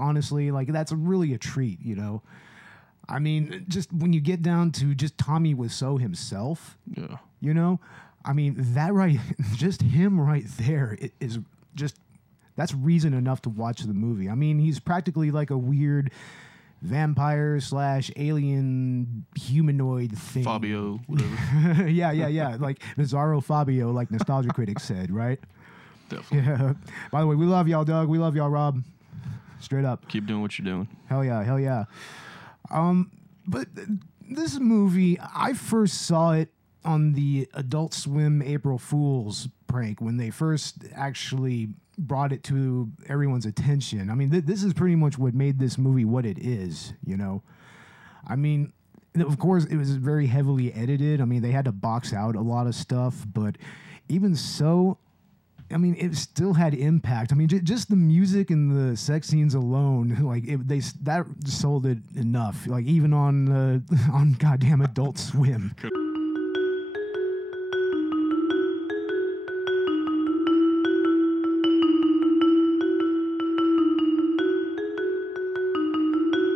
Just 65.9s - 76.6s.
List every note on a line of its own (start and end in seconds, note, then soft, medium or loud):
65.95 66.08 D#4 medium
66.15 66.28 D#4 medium
66.36 66.48 F#4 soft
66.55 66.81 F#4 medium
66.95 67.07 G#4 medium
67.14 67.40 F#4 medium
67.53 67.66 F#4 medium
67.73 67.86 F#4 medium
67.93 68.05 D#4 medium
68.12 68.25 D#4 medium
68.31 68.44 E4 medium
68.50 68.76 F#4 medium
68.90 69.03 G#4 medium
69.09 69.35 F#4 medium
69.48 69.61 F#4 medium
69.67 69.80 F#4 medium
69.87 70.00 D#4 medium
70.07 70.20 D#4 medium
70.27 70.39 E4 medium
70.47 70.72 E4 medium
70.85 70.97 F#4 medium
71.05 71.30 E4 medium
71.44 71.57 E4 medium
71.64 71.76 E4 medium
71.82 71.95 D#4 medium
72.03 72.15 D#4 medium
72.22 72.35 E4 medium
72.41 72.67 E4 medium
72.81 72.93 F#4 medium
73.00 73.26 E4 medium
73.40 73.52 E4 medium
73.58 73.71 E4 medium
73.78 73.91 D#4 medium
73.99 74.12 D#4 medium
74.19 74.31 E4 medium
74.39 74.64 F#4 medium
74.78 74.91 G#4 medium
74.98 75.23 F#4 medium
75.36 75.49 F#4 medium
75.56 75.68 F#4 medium
75.75 75.88 D#4 medium
75.94 76.07 D#4 medium
76.14 76.27 E4 medium
76.33 76.56 F#4 medium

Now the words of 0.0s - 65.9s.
honestly, like that's really a treat, you know. I mean, just when you get down to just Tommy Wiseau himself, Yeah. you know, I mean that right, just him right there i- just that's reason enough to watch the movie. I mean, he's practically like a weird vampire slash alien humanoid thing. Fabio, whatever. yeah, yeah, yeah. Like Bizarro Fabio, like Nostalgia Critic said, right? Definitely. Yeah. By the way, we love y'all, Doug. We love y'all, Rob. Straight up. Keep doing what you're doing. Hell yeah, hell yeah. Um, but this movie, I first saw it on the Adult Swim April Fools prank when they first actually brought it to everyone's attention. I mean, th- this is pretty much what made this movie what it is, you know? I mean, of course, it was very heavily edited. I mean, they had to box out a lot of stuff, but even so, I mean, it still had impact. I mean, j- just the music and the sex scenes alone, like it, they that sold it enough. Like even on uh, on goddamn Adult Swim. Could